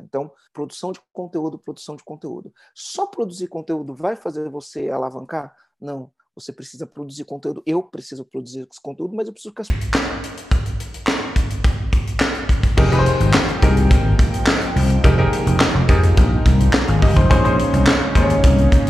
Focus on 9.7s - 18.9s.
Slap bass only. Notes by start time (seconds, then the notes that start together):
12.78 F1
13.20 G#1
13.62 C2
13.91 G#1
14.76 C2
15.04 F1
15.46 F1
15.75 F1
15.89 F2
16.17 A#1
16.46 C2
16.88 G#1
17.02 G1
17.16 F1
17.31 A#1
17.73 C2
18.15 D#2
18.44 C2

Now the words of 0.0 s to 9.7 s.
Então, produção de conteúdo, produção de conteúdo. Só produzir conteúdo vai fazer você alavancar? Não você precisa produzir conteúdo, eu preciso produzir esse conteúdo, mas eu preciso que as